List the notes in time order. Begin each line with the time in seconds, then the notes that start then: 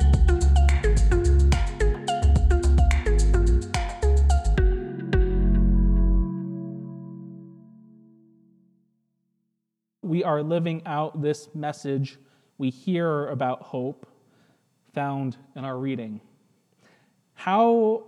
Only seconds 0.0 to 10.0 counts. Already playing: C#3 F#4, downlifter
0.00 C#2, cabasa
0.13 G#3 B3 F4, kick, cabasa
0.28 F4, cabasa
0.41 C#2, darbuka ka, cabasa
0.56 F5, cabasa
0.69 finger snap, cabasa
0.83 G#1 G#4, cabasa
0.97 kick, cabasa
1.11 F4, darbuka ka, darbuka dum, cabasa
1.25 C#2, cabasa
1.39 darbuka ka, cabasa
1.52 F5, finger snap, kick, darbuka ka, cabasa
1.67 cabasa
1.80 G#1 G#4, cabasa
1.94 darbuka ka
2.08 F5, cabasa
2.22 C#2, darbuka dum, cabasa
2.36 kick, cabasa
2.50 F4, cabasa
2.63 C#2, darbuka ka, darbuka tek, cabasa
2.78 F5, kick, cabasa
2.91 finger snap, cabasa
3.06 G#1 G#4, cabasa
3.19 cabasa
3.34 F4, darbuka dum, cabasa
3.47 B1, cabasa
3.61 cabasa
3.74 F5, finger snap, kick, cabasa
3.89 darbuka tek, cabasa
4.02 C#2 G#4, cabasa
4.17 cabasa
4.30 F5, darbuka tek, cabasa
4.44 G#1, cabasa
4.58 F#1 C#3 F#3 A3 E4 F#4, kick
5.13 F#1 F#4, kick